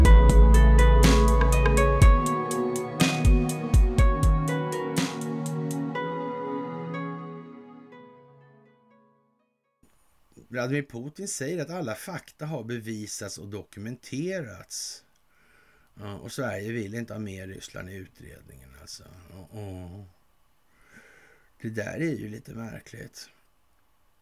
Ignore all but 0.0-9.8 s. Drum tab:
HH |x-x-x-x-x-x-x-x-|x-x-x-x-x-x-x-x-|x-x-x-x-x-x-x-x-|----------------|
SD |--------o--r-r--|--------o-------|--------o-------|----------------|
BD |o-o-------------|o---------o---o-|o-o-------------|----------------|

HH |----------------|
SD |----------------|
BD |----------------|